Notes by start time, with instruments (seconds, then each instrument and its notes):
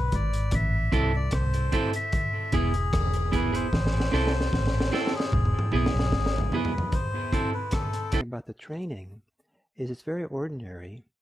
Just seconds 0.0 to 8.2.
Already playing: melodica B4
0.12 fingered electric bass G#1, melodica D5, kick, closed hi-hat
0.33 closed hi-hat
0.51 fingered electric bass A1, melodica E5, kick, closed hi-hat
0.92 fingered electric bass C2, clean electric guitar C4 E4 A4, kick, closed hi-hat
1.16 melodica D5
1.31 fingered electric bass C2, melodica C5, kick, cross-stick, closed hi-hat
1.54 closed hi-hat
1.72 clean electric guitar C4 E4 A4, kick, closed hi-hat
1.93 melodica E5, closed hi-hat
2.12 kick, closed hi-hat
2.52 fingered electric bass E1, clean electric guitar B3 E4 G#4, melodica G#4, kick, closed hi-hat
2.74 closed hi-hat
2.93 fingered electric bass E1, kick, cross-stick, closed hi-hat
3.13 closed hi-hat
3.32 clean electric guitar B3 E4 G#4, melodica B4, kick, closed hi-hat
3.52 clean electric guitar B3 E4 G#4, melodica C5, closed hi-hat
3.73 fingered electric bass A1, kick, snare
3.87 snare
4.00 snare
4.12 fingered electric bass C2, clean electric guitar C4 E4 A4, snare
4.27 snare
4.41 snare
4.53 fingered electric bass A1, kick, snare
4.67 snare
4.80 snare
4.92 clean electric guitar C4 E4 A4, melodica A4, snare
5.07 snare
5.15 melodica G#4
5.20 snare
5.32 fingered electric bass E1, kick, mid tom
5.45 mid tom
5.59 mid tom
5.72 fingered electric bass B1, clean electric guitar B3 E4 G#4, melodica G#4, mid tom
5.86 snare
5.94 fingered electric bass B1
5.99 snare
6.12 fingered electric bass G#1, kick, snare
6.26 snare
6.38 floor tom
6.52 clean electric guitar B3 E4 G#4, melodica B4, floor tom
6.65 floor tom
6.78 floor tom
6.92 melodica C5, kick, closed hi-hat
7.32 clean electric guitar C4 E4 A4, kick, closed hi-hat
7.54 melodica B4
7.71 melodica A4, kick, cross-stick, closed hi-hat
7.93 closed hi-hat
8.12 clean electric guitar C4 E4 A4, kick, closed hi-hat